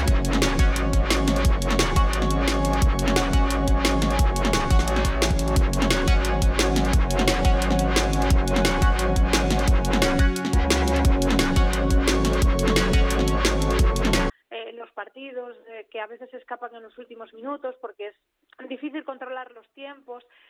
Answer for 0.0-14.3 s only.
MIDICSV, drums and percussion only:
0, 0, Header, 1, 2, 480
1, 0, Start_track
1, 0, Key_signature, 3, "minor"
1, 0, Tempo, 342857
1, 106, Time_signature, 4, 2, 24, 8
1, 20020, End_track
2, 0, Start_track
2, 0, Title_t, "Drums"
2, 107, Note_on_c, 9, 42, 97
2, 108, Note_on_c, 9, 36, 111
2, 247, Note_off_c, 9, 42, 0
2, 248, Note_off_c, 9, 36, 0
2, 347, Note_on_c, 9, 42, 66
2, 467, Note_off_c, 9, 42, 0
2, 467, Note_on_c, 9, 40, 51
2, 467, Note_on_c, 9, 42, 35
2, 587, Note_off_c, 9, 42, 0
2, 587, Note_on_c, 9, 38, 127
2, 587, Note_on_c, 9, 42, 92
2, 607, Note_off_c, 9, 40, 0
2, 727, Note_off_c, 9, 38, 0
2, 727, Note_off_c, 9, 42, 0
2, 827, Note_on_c, 9, 42, 68
2, 828, Note_on_c, 9, 36, 107
2, 967, Note_off_c, 9, 42, 0
2, 968, Note_off_c, 9, 36, 0
2, 1067, Note_on_c, 9, 42, 89
2, 1207, Note_off_c, 9, 42, 0
2, 1307, Note_on_c, 9, 42, 67
2, 1308, Note_on_c, 9, 36, 59
2, 1447, Note_off_c, 9, 42, 0
2, 1448, Note_off_c, 9, 36, 0
2, 1547, Note_on_c, 9, 38, 117
2, 1547, Note_on_c, 9, 42, 85
2, 1687, Note_off_c, 9, 38, 0
2, 1687, Note_off_c, 9, 42, 0
2, 1787, Note_on_c, 9, 40, 55
2, 1787, Note_on_c, 9, 42, 68
2, 1908, Note_off_c, 9, 42, 0
2, 1908, Note_on_c, 9, 42, 37
2, 1927, Note_off_c, 9, 40, 0
2, 2027, Note_off_c, 9, 42, 0
2, 2027, Note_on_c, 9, 36, 114
2, 2027, Note_on_c, 9, 42, 96
2, 2167, Note_off_c, 9, 36, 0
2, 2167, Note_off_c, 9, 42, 0
2, 2267, Note_on_c, 9, 42, 67
2, 2388, Note_off_c, 9, 42, 0
2, 2388, Note_on_c, 9, 40, 49
2, 2388, Note_on_c, 9, 42, 37
2, 2508, Note_off_c, 9, 42, 0
2, 2508, Note_on_c, 9, 38, 120
2, 2508, Note_on_c, 9, 42, 95
2, 2528, Note_off_c, 9, 40, 0
2, 2648, Note_off_c, 9, 38, 0
2, 2648, Note_off_c, 9, 42, 0
2, 2747, Note_on_c, 9, 36, 103
2, 2747, Note_on_c, 9, 42, 69
2, 2887, Note_off_c, 9, 36, 0
2, 2887, Note_off_c, 9, 42, 0
2, 2987, Note_on_c, 9, 42, 94
2, 3107, Note_on_c, 9, 40, 34
2, 3127, Note_off_c, 9, 42, 0
2, 3227, Note_on_c, 9, 42, 67
2, 3247, Note_off_c, 9, 40, 0
2, 3367, Note_off_c, 9, 42, 0
2, 3467, Note_on_c, 9, 38, 106
2, 3467, Note_on_c, 9, 42, 91
2, 3607, Note_off_c, 9, 38, 0
2, 3607, Note_off_c, 9, 42, 0
2, 3707, Note_on_c, 9, 42, 68
2, 3827, Note_off_c, 9, 42, 0
2, 3827, Note_on_c, 9, 42, 37
2, 3947, Note_off_c, 9, 42, 0
2, 3947, Note_on_c, 9, 36, 116
2, 3947, Note_on_c, 9, 42, 101
2, 4087, Note_off_c, 9, 36, 0
2, 4087, Note_off_c, 9, 42, 0
2, 4186, Note_on_c, 9, 42, 70
2, 4307, Note_off_c, 9, 42, 0
2, 4307, Note_on_c, 9, 40, 54
2, 4307, Note_on_c, 9, 42, 37
2, 4427, Note_off_c, 9, 42, 0
2, 4427, Note_on_c, 9, 38, 113
2, 4427, Note_on_c, 9, 42, 101
2, 4447, Note_off_c, 9, 40, 0
2, 4567, Note_off_c, 9, 38, 0
2, 4567, Note_off_c, 9, 42, 0
2, 4667, Note_on_c, 9, 36, 103
2, 4667, Note_on_c, 9, 42, 71
2, 4807, Note_off_c, 9, 36, 0
2, 4807, Note_off_c, 9, 42, 0
2, 4907, Note_on_c, 9, 42, 93
2, 5047, Note_off_c, 9, 42, 0
2, 5147, Note_on_c, 9, 36, 55
2, 5147, Note_on_c, 9, 42, 74
2, 5287, Note_off_c, 9, 36, 0
2, 5287, Note_off_c, 9, 42, 0
2, 5387, Note_on_c, 9, 38, 114
2, 5387, Note_on_c, 9, 42, 91
2, 5527, Note_off_c, 9, 38, 0
2, 5527, Note_off_c, 9, 42, 0
2, 5627, Note_on_c, 9, 40, 53
2, 5627, Note_on_c, 9, 42, 70
2, 5747, Note_off_c, 9, 42, 0
2, 5747, Note_on_c, 9, 42, 39
2, 5767, Note_off_c, 9, 40, 0
2, 5867, Note_off_c, 9, 42, 0
2, 5867, Note_on_c, 9, 36, 112
2, 5867, Note_on_c, 9, 42, 104
2, 6007, Note_off_c, 9, 36, 0
2, 6007, Note_off_c, 9, 42, 0
2, 6107, Note_on_c, 9, 42, 69
2, 6227, Note_off_c, 9, 42, 0
2, 6227, Note_on_c, 9, 40, 56
2, 6227, Note_on_c, 9, 42, 39
2, 6347, Note_off_c, 9, 42, 0
2, 6347, Note_on_c, 9, 38, 115
2, 6347, Note_on_c, 9, 42, 102
2, 6367, Note_off_c, 9, 40, 0
2, 6487, Note_off_c, 9, 38, 0
2, 6487, Note_off_c, 9, 42, 0
2, 6587, Note_on_c, 9, 36, 107
2, 6587, Note_on_c, 9, 42, 71
2, 6707, Note_on_c, 9, 38, 35
2, 6727, Note_off_c, 9, 36, 0
2, 6727, Note_off_c, 9, 42, 0
2, 6827, Note_on_c, 9, 42, 91
2, 6847, Note_off_c, 9, 38, 0
2, 6948, Note_on_c, 9, 40, 36
2, 6967, Note_off_c, 9, 42, 0
2, 7067, Note_on_c, 9, 42, 73
2, 7068, Note_on_c, 9, 36, 56
2, 7088, Note_off_c, 9, 40, 0
2, 7207, Note_off_c, 9, 42, 0
2, 7208, Note_off_c, 9, 36, 0
2, 7308, Note_on_c, 9, 38, 109
2, 7308, Note_on_c, 9, 42, 93
2, 7428, Note_off_c, 9, 42, 0
2, 7428, Note_on_c, 9, 36, 63
2, 7428, Note_on_c, 9, 42, 38
2, 7448, Note_off_c, 9, 38, 0
2, 7548, Note_off_c, 9, 42, 0
2, 7548, Note_on_c, 9, 42, 73
2, 7568, Note_off_c, 9, 36, 0
2, 7668, Note_off_c, 9, 42, 0
2, 7668, Note_on_c, 9, 42, 40
2, 7788, Note_off_c, 9, 42, 0
2, 7788, Note_on_c, 9, 36, 111
2, 7788, Note_on_c, 9, 42, 103
2, 7928, Note_off_c, 9, 36, 0
2, 7928, Note_off_c, 9, 42, 0
2, 8027, Note_on_c, 9, 42, 74
2, 8147, Note_off_c, 9, 42, 0
2, 8147, Note_on_c, 9, 40, 57
2, 8147, Note_on_c, 9, 42, 39
2, 8267, Note_off_c, 9, 42, 0
2, 8267, Note_on_c, 9, 38, 116
2, 8267, Note_on_c, 9, 42, 102
2, 8287, Note_off_c, 9, 40, 0
2, 8407, Note_off_c, 9, 38, 0
2, 8407, Note_off_c, 9, 42, 0
2, 8507, Note_on_c, 9, 42, 71
2, 8508, Note_on_c, 9, 36, 108
2, 8647, Note_off_c, 9, 42, 0
2, 8648, Note_off_c, 9, 36, 0
2, 8747, Note_on_c, 9, 42, 96
2, 8887, Note_off_c, 9, 42, 0
2, 8987, Note_on_c, 9, 42, 75
2, 8988, Note_on_c, 9, 36, 60
2, 9127, Note_off_c, 9, 42, 0
2, 9128, Note_off_c, 9, 36, 0
2, 9227, Note_on_c, 9, 38, 118
2, 9227, Note_on_c, 9, 42, 93
2, 9367, Note_off_c, 9, 38, 0
2, 9367, Note_off_c, 9, 42, 0
2, 9467, Note_on_c, 9, 40, 57
2, 9467, Note_on_c, 9, 42, 73
2, 9587, Note_off_c, 9, 42, 0
2, 9587, Note_on_c, 9, 42, 37
2, 9607, Note_off_c, 9, 40, 0
2, 9707, Note_on_c, 9, 36, 126
2, 9708, Note_off_c, 9, 42, 0
2, 9708, Note_on_c, 9, 42, 98
2, 9847, Note_off_c, 9, 36, 0
2, 9848, Note_off_c, 9, 42, 0
2, 9948, Note_on_c, 9, 42, 67
2, 10067, Note_off_c, 9, 42, 0
2, 10067, Note_on_c, 9, 40, 57
2, 10067, Note_on_c, 9, 42, 38
2, 10187, Note_off_c, 9, 42, 0
2, 10187, Note_on_c, 9, 38, 127
2, 10187, Note_on_c, 9, 42, 100
2, 10207, Note_off_c, 9, 40, 0
2, 10327, Note_off_c, 9, 38, 0
2, 10327, Note_off_c, 9, 42, 0
2, 10427, Note_on_c, 9, 36, 113
2, 10427, Note_on_c, 9, 42, 69
2, 10567, Note_off_c, 9, 36, 0
2, 10567, Note_off_c, 9, 42, 0
2, 10667, Note_on_c, 9, 42, 90
2, 10787, Note_on_c, 9, 40, 38
2, 10807, Note_off_c, 9, 42, 0
2, 10907, Note_on_c, 9, 42, 72
2, 10927, Note_off_c, 9, 40, 0
2, 11047, Note_off_c, 9, 42, 0
2, 11147, Note_on_c, 9, 38, 123
2, 11147, Note_on_c, 9, 42, 91
2, 11287, Note_off_c, 9, 38, 0
2, 11287, Note_off_c, 9, 42, 0
2, 11387, Note_on_c, 9, 42, 68
2, 11507, Note_off_c, 9, 42, 0
2, 11507, Note_on_c, 9, 42, 38
2, 11626, Note_off_c, 9, 42, 0
2, 11626, Note_on_c, 9, 42, 93
2, 11627, Note_on_c, 9, 36, 127
2, 11766, Note_off_c, 9, 42, 0
2, 11767, Note_off_c, 9, 36, 0
2, 11867, Note_on_c, 9, 42, 67
2, 11987, Note_off_c, 9, 42, 0
2, 11987, Note_on_c, 9, 40, 53
2, 11987, Note_on_c, 9, 42, 35
2, 12107, Note_off_c, 9, 42, 0
2, 12107, Note_on_c, 9, 38, 124
2, 12107, Note_on_c, 9, 42, 97
2, 12127, Note_off_c, 9, 40, 0
2, 12247, Note_off_c, 9, 38, 0
2, 12247, Note_off_c, 9, 42, 0
2, 12347, Note_on_c, 9, 36, 119
2, 12348, Note_on_c, 9, 42, 66
2, 12487, Note_off_c, 9, 36, 0
2, 12488, Note_off_c, 9, 42, 0
2, 12587, Note_on_c, 9, 42, 92
2, 12727, Note_off_c, 9, 42, 0
2, 12827, Note_on_c, 9, 36, 63
2, 12827, Note_on_c, 9, 42, 68
2, 12967, Note_off_c, 9, 36, 0
2, 12967, Note_off_c, 9, 42, 0
2, 13067, Note_on_c, 9, 38, 127
2, 13067, Note_on_c, 9, 42, 85
2, 13207, Note_off_c, 9, 38, 0
2, 13207, Note_off_c, 9, 42, 0
2, 13307, Note_on_c, 9, 40, 57
2, 13307, Note_on_c, 9, 42, 67
2, 13427, Note_off_c, 9, 42, 0
2, 13427, Note_on_c, 9, 42, 37
2, 13447, Note_off_c, 9, 40, 0
2, 13547, Note_off_c, 9, 42, 0
2, 13547, Note_on_c, 9, 36, 124
2, 13547, Note_on_c, 9, 42, 89
2, 13687, Note_off_c, 9, 36, 0
2, 13687, Note_off_c, 9, 42, 0
2, 13787, Note_on_c, 9, 42, 63
2, 13907, Note_off_c, 9, 42, 0
2, 13907, Note_on_c, 9, 40, 55
2, 13907, Note_on_c, 9, 42, 35
2, 14027, Note_off_c, 9, 42, 0
2, 14027, Note_on_c, 9, 38, 127
2, 14027, Note_on_c, 9, 42, 92
2, 14047, Note_off_c, 9, 40, 0
2, 14167, Note_off_c, 9, 38, 0
2, 14167, Note_off_c, 9, 42, 0
2, 14267, Note_on_c, 9, 36, 111
2, 14268, Note_on_c, 9, 42, 66
2, 14407, Note_off_c, 9, 36, 0
2, 14408, Note_off_c, 9, 42, 0
2, 14507, Note_on_c, 9, 42, 90
2, 14627, Note_on_c, 9, 40, 37
2, 14647, Note_off_c, 9, 42, 0
2, 14747, Note_on_c, 9, 36, 61
2, 14747, Note_on_c, 9, 42, 69
2, 14767, Note_off_c, 9, 40, 0
2, 14887, Note_off_c, 9, 36, 0
2, 14887, Note_off_c, 9, 42, 0
2, 14986, Note_on_c, 9, 38, 127
2, 14986, Note_on_c, 9, 42, 85
2, 15126, Note_off_c, 9, 38, 0
2, 15126, Note_off_c, 9, 42, 0
2, 15227, Note_on_c, 9, 42, 63
2, 15347, Note_off_c, 9, 42, 0
2, 15347, Note_on_c, 9, 42, 36
2, 15467, Note_off_c, 9, 42, 0
2, 15467, Note_on_c, 9, 36, 123
2, 15467, Note_on_c, 9, 42, 89
2, 15607, Note_off_c, 9, 36, 0
2, 15607, Note_off_c, 9, 42, 0
2, 15707, Note_on_c, 9, 42, 65
2, 15827, Note_off_c, 9, 42, 0
2, 15827, Note_on_c, 9, 40, 53
2, 15827, Note_on_c, 9, 42, 34
2, 15946, Note_off_c, 9, 42, 0
2, 15946, Note_on_c, 9, 38, 127
2, 15946, Note_on_c, 9, 42, 96
2, 15967, Note_off_c, 9, 40, 0
2, 16086, Note_off_c, 9, 38, 0
2, 16086, Note_off_c, 9, 42, 0
2, 16187, Note_on_c, 9, 42, 66
2, 16188, Note_on_c, 9, 36, 111
2, 16327, Note_off_c, 9, 42, 0
2, 16328, Note_off_c, 9, 36, 0
2, 16427, Note_on_c, 9, 42, 93
2, 16567, Note_off_c, 9, 42, 0
2, 16667, Note_on_c, 9, 42, 66
2, 16668, Note_on_c, 9, 36, 59
2, 16807, Note_off_c, 9, 42, 0
2, 16808, Note_off_c, 9, 36, 0
2, 16907, Note_on_c, 9, 38, 115
2, 16907, Note_on_c, 9, 42, 87
2, 17047, Note_off_c, 9, 38, 0
2, 17047, Note_off_c, 9, 42, 0
2, 17147, Note_on_c, 9, 40, 54
2, 17147, Note_on_c, 9, 42, 66
2, 17267, Note_off_c, 9, 42, 0
2, 17267, Note_on_c, 9, 42, 36
2, 17287, Note_off_c, 9, 40, 0
2, 17386, Note_off_c, 9, 42, 0
2, 17386, Note_on_c, 9, 42, 97
2, 17387, Note_on_c, 9, 36, 113
2, 17526, Note_off_c, 9, 42, 0
2, 17527, Note_off_c, 9, 36, 0
2, 17627, Note_on_c, 9, 42, 67
2, 17747, Note_off_c, 9, 42, 0
2, 17747, Note_on_c, 9, 40, 53
2, 17747, Note_on_c, 9, 42, 36
2, 17867, Note_off_c, 9, 42, 0
2, 17867, Note_on_c, 9, 38, 121
2, 17867, Note_on_c, 9, 42, 94
2, 17887, Note_off_c, 9, 40, 0
2, 18007, Note_off_c, 9, 38, 0
2, 18007, Note_off_c, 9, 42, 0
2, 18107, Note_on_c, 9, 42, 67
2, 18108, Note_on_c, 9, 36, 104
2, 18247, Note_off_c, 9, 42, 0
2, 18248, Note_off_c, 9, 36, 0
2, 18347, Note_on_c, 9, 42, 95
2, 18468, Note_on_c, 9, 40, 35
2, 18487, Note_off_c, 9, 42, 0
2, 18588, Note_on_c, 9, 42, 67
2, 18608, Note_off_c, 9, 40, 0
2, 18728, Note_off_c, 9, 42, 0
2, 18827, Note_on_c, 9, 38, 113
2, 18827, Note_on_c, 9, 42, 92
2, 18967, Note_off_c, 9, 38, 0
2, 18967, Note_off_c, 9, 42, 0
2, 19067, Note_on_c, 9, 42, 65
2, 19187, Note_off_c, 9, 42, 0
2, 19187, Note_on_c, 9, 42, 37
2, 19307, Note_off_c, 9, 42, 0
2, 19307, Note_on_c, 9, 42, 101
2, 19308, Note_on_c, 9, 36, 115
2, 19447, Note_off_c, 9, 42, 0
2, 19448, Note_off_c, 9, 36, 0
2, 19547, Note_on_c, 9, 42, 67
2, 19667, Note_off_c, 9, 42, 0
2, 19667, Note_on_c, 9, 40, 52
2, 19667, Note_on_c, 9, 42, 37
2, 19787, Note_off_c, 9, 42, 0
2, 19787, Note_on_c, 9, 38, 118
2, 19787, Note_on_c, 9, 42, 96
2, 19807, Note_off_c, 9, 40, 0
2, 19927, Note_off_c, 9, 38, 0
2, 19927, Note_off_c, 9, 42, 0
2, 20020, End_track
0, 0, End_of_file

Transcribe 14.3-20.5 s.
eh, los partidos, de que a veces se escapan en los últimos minutos porque es difícil controlar los tiempos